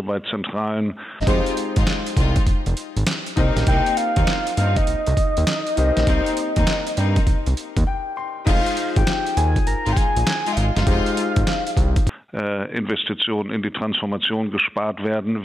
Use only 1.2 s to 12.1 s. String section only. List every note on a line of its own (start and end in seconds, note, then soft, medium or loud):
1.27 1.49 G#3 loud
1.27 1.49 D#4 medium
1.27 1.49 F4 loud
1.77 1.91 G#3 medium
1.77 1.91 D#4 medium
1.77 1.92 F4 medium
2.17 2.39 G#3 medium
2.17 2.39 D#4 medium
2.17 2.39 F4 medium
3.37 3.59 A#3 medium
3.37 3.59 C4 medium
3.37 3.59 D#4 medium
3.67 3.89 A#3 loud
3.67 3.89 C4 medium
3.67 3.89 D#4 loud
4.17 4.31 A#3 medium
4.17 4.31 C4 medium
4.17 4.31 D#4 medium
4.57 4.79 A#3 medium
4.57 4.79 C4 medium
4.57 4.79 D#4 medium
6.07 6.29 A#3 medium
6.07 6.29 C4 medium
6.07 6.29 D#4 loud
6.56 6.71 A#3 medium
6.56 6.71 C4 medium
6.56 6.71 D#4 medium
6.97 7.18 A#3 medium
6.97 7.19 C4 medium
6.97 7.19 D#4 medium
8.46 8.75 G#3 medium
8.46 8.75 D#4 medium
8.46 8.75 F4 loud
9.86 10.01 G#3 medium
9.86 10.01 D#4 medium
9.86 10.01 F4 medium
10.46 10.61 G#3 medium
10.46 10.61 D#4 medium
10.46 10.61 F4 medium
10.76 10.85 G#3 medium
10.76 10.86 D#4 medium
10.76 10.86 F4 medium
10.87 11.15 G#3 medium
10.87 11.15 D#4 medium
10.87 11.15 F4 loud